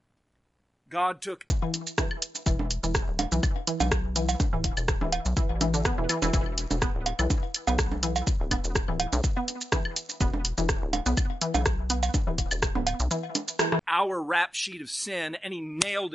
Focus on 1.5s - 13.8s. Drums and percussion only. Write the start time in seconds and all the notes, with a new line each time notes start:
1.74 closed hi-hat, shaker
1.87 shaker
1.98 kick, cross-stick, low bongo, shaker
2.11 high woodblock
2.22 closed hi-hat, shaker
2.35 shaker
2.46 kick, shaker
2.59 low bongo
2.71 closed hi-hat, shaker
2.83 shaker
2.95 kick, cross-stick, shaker
3.19 closed hi-hat, cowbell, low bongo
3.32 shaker
3.43 kick, high woodblock, shaker
3.67 closed hi-hat, shaker
3.80 cowbell, low bongo, shaker
3.92 kick, cross-stick, shaker
4.16 closed hi-hat, shaker
4.29 cowbell, shaker
4.40 kick, low bongo, shaker
4.64 kick, closed hi-hat, shaker
4.77 high woodblock, shaker
4.88 kick, cross-stick, shaker
5.01 low bongo
5.12 closed hi-hat, cowbell
5.25 shaker
5.37 kick, shaker
5.61 closed hi-hat, low bongo, shaker
5.74 shaker
5.85 kick, cross-stick, shaker
6.09 closed hi-hat, high woodblock, shaker
6.22 low bongo, shaker
6.33 kick, shaker
6.58 closed hi-hat, shaker
6.71 low bongo, shaker
6.82 kick, cross-stick, shaker
7.06 closed hi-hat, cowbell
7.19 high woodblock, shaker
7.30 kick, low bongo, shaker
7.54 closed hi-hat, shaker
7.67 cowbell, shaker
7.79 kick, cross-stick, shaker
7.92 low bongo
8.03 closed hi-hat, shaker
8.16 cowbell, shaker
8.27 kick, shaker
8.51 kick, closed hi-hat, low bongo, high woodblock, shaker
8.64 shaker
8.75 kick, cross-stick, shaker
9.00 closed hi-hat, cowbell
9.13 low bongo, shaker
9.24 kick, shaker
9.48 closed hi-hat, shaker
9.61 shaker
9.72 kick, cross-stick, low bongo, shaker
9.85 high woodblock
9.96 closed hi-hat, shaker
10.09 shaker
10.21 kick, shaker
10.34 low bongo
10.45 closed hi-hat, shaker
10.58 shaker
10.69 kick, cross-stick, shaker
10.93 closed hi-hat, cowbell, low bongo
11.06 shaker
11.17 kick, high woodblock, shaker
11.41 closed hi-hat, shaker
11.54 cowbell, low bongo, shaker
11.66 kick, cross-stick, shaker
11.90 closed hi-hat, shaker
12.03 cowbell, shaker
12.14 kick, low bongo, shaker
12.38 kick, closed hi-hat, shaker
12.51 high woodblock, shaker
12.62 kick, cross-stick, shaker
12.75 low bongo
12.87 closed hi-hat, cowbell, shaker
13.00 shaker
13.11 shaker
13.35 closed hi-hat, low bongo, shaker
13.48 shaker
13.59 cross-stick, shaker
13.72 cross-stick